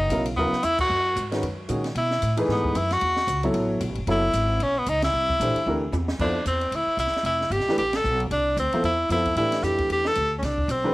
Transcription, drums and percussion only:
0.10 hi-hat pedal, ride
0.26 ride
0.53 snare
0.63 hi-hat pedal, ride
0.79 kick, crash
1.17 hi-hat pedal, ride
1.32 snare, ride
1.43 ride
1.69 hi-hat pedal, ride
1.84 snare, ride
1.95 ride
2.11 snare
2.22 hi-hat pedal, ride
2.37 ride
2.49 snare
2.64 kick
2.75 hi-hat pedal, ride
2.91 snare, ride
3.01 ride
3.17 snare
3.28 hi-hat pedal, ride
3.43 ride
3.54 ride
3.81 hi-hat pedal, ride
3.95 ride
4.07 ride
4.33 hi-hat pedal, ride
4.60 ride
4.86 hi-hat pedal, ride
5.02 snare, ride
5.29 kick
5.41 hi-hat pedal, ride
5.56 ride
5.67 high tom
5.93 hi-hat pedal, high tom
6.08 snare
6.19 kick, crash
6.46 hi-hat pedal, ride
6.61 ride
6.72 ride
6.99 hi-hat pedal, ride
7.07 snare
7.13 snare, ride
7.25 ride
7.41 snare
7.51 hi-hat pedal, ride
7.60 snare
7.69 snare
7.78 ride
7.93 snare, ride
8.05 hi-hat pedal
8.20 ride
8.31 ride
8.57 hi-hat pedal, ride
8.72 ride
8.84 ride
9.10 hi-hat pedal, ride
9.26 kick, ride
9.37 ride
9.52 snare, ride
9.63 snare, hi-hat pedal
9.78 kick, ride
9.90 ride
10.05 snare
10.15 hi-hat pedal, ride
10.43 snare, ride
10.58 kick
10.69 hi-hat pedal, ride

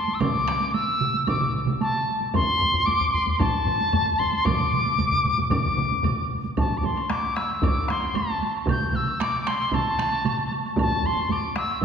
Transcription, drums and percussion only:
0.08 taiko high
0.21 taiko, taiko mid, taiko high, high woodblock
0.48 taiko rim
0.60 taiko high
0.74 taiko high, high woodblock
1.01 taiko mid
1.14 taiko high
1.27 taiko, taiko high, high woodblock
1.41 taiko mid
1.67 taiko mid, taiko high
1.81 taiko high, high woodblock
2.21 taiko high
2.34 taiko, taiko low-mid, taiko high, high woodblock
2.61 taiko low-mid
2.74 taiko low-mid
2.87 taiko low-mid, taiko high, high woodblock
3.01 taiko low-mid
3.14 taiko low-mid
3.27 taiko low-mid, taiko high
3.40 taiko, taiko low-mid, taiko high, high woodblock
3.67 taiko low-mid
3.80 taiko high
3.93 taiko low-mid, taiko high, high woodblock
4.20 taiko low-mid
4.33 taiko high
4.46 taiko, taiko low-mid, taiko mid, taiko high, high woodblock
4.59 taiko low-mid, taiko mid
4.72 taiko low-mid, taiko mid
4.86 taiko high
4.98 taiko low-mid, taiko mid, taiko high, high woodblock
5.12 taiko low-mid, taiko mid
5.24 taiko low-mid, taiko mid, taiko high
5.38 taiko low-mid, taiko mid, taiko high
5.50 taiko, taiko low-mid, taiko mid, taiko high, high woodblock
5.64 taiko low-mid, taiko mid
5.77 taiko low-mid, taiko mid
5.91 taiko high
6.03 taiko low-mid, taiko mid, taiko high, high woodblock
6.44 taiko high
6.57 taiko, taiko low-mid, taiko high, high woodblock
6.83 taiko low-mid, taiko high, high woodblock
6.97 taiko high, high woodblock
7.10 taiko rim, taiko high, high woodblock
7.24 taiko high
7.36 taiko rim, taiko high, high woodblock
7.51 high woodblock
7.62 taiko, taiko low-mid, taiko high, high woodblock
7.77 taiko high
7.89 taiko rim, taiko high, high woodblock
8.02 taiko high, high woodblock
8.15 taiko low-mid, taiko high, high woodblock
8.30 taiko high
8.42 taiko high, high woodblock
8.56 taiko high, high woodblock
8.67 taiko, taiko mid, taiko high, high woodblock
8.82 taiko high
8.93 taiko mid, taiko high, high woodblock
9.07 taiko high, high woodblock
9.20 taiko rim, taiko high, high woodblock
9.34 taiko high
9.47 taiko rim, taiko high, high woodblock
9.61 high woodblock
9.72 taiko, taiko mid, taiko high, high woodblock
9.86 taiko high
9.99 taiko rim, taiko high, high woodblock
10.12 taiko high, high woodblock
10.25 taiko mid, taiko high, high woodblock
10.39 taiko high
10.51 taiko high, high woodblock
10.65 taiko high, high woodblock
10.77 taiko, taiko low-mid, taiko high, high woodblock
10.90 taiko high
11.03 taiko low-mid, taiko high, high woodblock
11.16 taiko low-mid, taiko high, high woodblock
11.29 taiko low-mid, taiko high, high woodblock
11.43 taiko high
11.56 taiko rim, taiko high, high woodblock
11.71 high woodblock

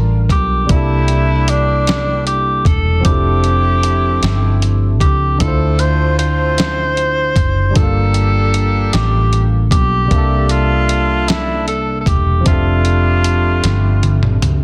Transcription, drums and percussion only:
0.29 kick, closed hi-hat
0.69 kick, closed hi-hat
1.08 closed hi-hat
1.48 closed hi-hat
1.87 snare, closed hi-hat
2.27 closed hi-hat
2.65 kick, closed hi-hat
3.05 kick, closed hi-hat
3.44 closed hi-hat
3.83 closed hi-hat
4.23 snare, closed hi-hat
4.62 closed hi-hat
5.00 kick, closed hi-hat
5.40 kick, closed hi-hat
5.79 closed hi-hat
6.19 closed hi-hat
6.58 snare, closed hi-hat
6.97 closed hi-hat
7.36 kick, closed hi-hat
7.76 kick, closed hi-hat
8.14 closed hi-hat
8.54 closed hi-hat
8.93 snare, closed hi-hat
9.33 closed hi-hat
9.71 kick, closed hi-hat
10.11 kick, closed hi-hat
10.49 closed hi-hat
10.89 closed hi-hat
11.28 snare, closed hi-hat
11.68 closed hi-hat
12.06 kick, closed hi-hat
12.46 kick, closed hi-hat
12.85 closed hi-hat
13.24 closed hi-hat
13.64 snare, closed hi-hat
14.03 closed hi-hat, high tom
14.23 mid tom
14.42 closed hi-hat, mid tom

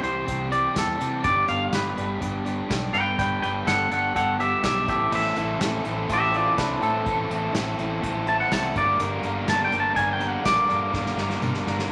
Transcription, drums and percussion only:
0.04 closed hi-hat
0.28 kick, closed hi-hat
0.52 closed hi-hat
0.76 kick, snare, closed hi-hat, tambourine
1.01 closed hi-hat
1.24 kick, closed hi-hat
1.48 closed hi-hat
1.73 snare, closed hi-hat, tambourine
1.98 closed hi-hat
2.22 kick, closed hi-hat
2.46 closed hi-hat
2.70 kick, snare, closed hi-hat, tambourine
2.94 closed hi-hat
3.19 kick, closed hi-hat
3.43 closed hi-hat
3.67 snare, closed hi-hat, tambourine
3.92 closed hi-hat
4.16 kick, closed hi-hat
4.40 closed hi-hat
4.64 kick, snare, closed hi-hat, tambourine
4.88 kick, closed hi-hat
5.12 crash
5.36 closed hi-hat
5.61 snare, closed hi-hat, tambourine
5.85 closed hi-hat
6.09 kick, closed hi-hat
6.34 closed hi-hat
6.58 kick, snare, closed hi-hat, tambourine
6.82 closed hi-hat
7.06 kick, closed hi-hat
7.31 closed hi-hat
7.55 snare, closed hi-hat, tambourine
7.79 closed hi-hat
8.03 kick, closed hi-hat
8.27 closed hi-hat
8.52 kick, snare, closed hi-hat, tambourine
8.76 kick, closed hi-hat
9.00 closed hi-hat
9.23 closed hi-hat
9.48 snare, closed hi-hat, tambourine
9.72 closed hi-hat
9.96 kick, closed hi-hat
10.21 closed hi-hat
10.45 kick, snare, closed hi-hat, tambourine
10.70 closed hi-hat
10.93 kick, snare
11.06 snare
11.18 snare
11.30 snare
11.42 mid tom, tambourine
11.54 snare
11.67 snare
11.79 snare

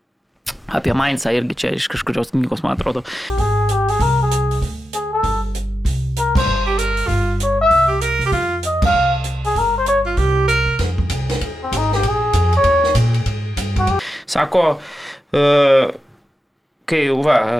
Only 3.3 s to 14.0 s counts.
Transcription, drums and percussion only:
3.38 kick, open hi-hat
3.69 closed hi-hat
3.88 open hi-hat
4.00 kick, open hi-hat
4.31 closed hi-hat
4.51 open hi-hat
4.62 kick, open hi-hat
4.93 closed hi-hat
5.23 kick, open hi-hat
5.55 closed hi-hat
5.85 kick, open hi-hat
6.16 closed hi-hat
6.35 kick, crash
6.78 closed hi-hat
6.97 open hi-hat
7.08 kick, open hi-hat
7.40 closed hi-hat
7.70 kick, open hi-hat
8.01 closed hi-hat
8.21 open hi-hat
8.32 kick, open hi-hat
8.63 closed hi-hat
8.82 kick, crash
9.24 closed hi-hat
9.44 open hi-hat
9.56 kick, open hi-hat
9.86 closed hi-hat
10.17 kick, open hi-hat
10.48 closed hi-hat
10.79 kick, snare, ride
10.98 kick
11.09 kick, hi-hat pedal, ride
11.29 snare, ride
11.41 kick, ride
11.72 kick, hi-hat pedal, ride
11.92 snare
12.03 kick, ride
12.33 kick, hi-hat pedal, ride
12.53 ride
12.64 kick, ride
12.84 snare
12.95 kick, hi-hat pedal, ride
13.14 ride
13.26 kick, ride
13.57 kick, hi-hat pedal, ride
13.76 kick, ride
13.87 kick, ride

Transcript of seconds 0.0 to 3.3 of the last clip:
apie Mainzą irgi čia iš kažkurios knygos, man atrodo.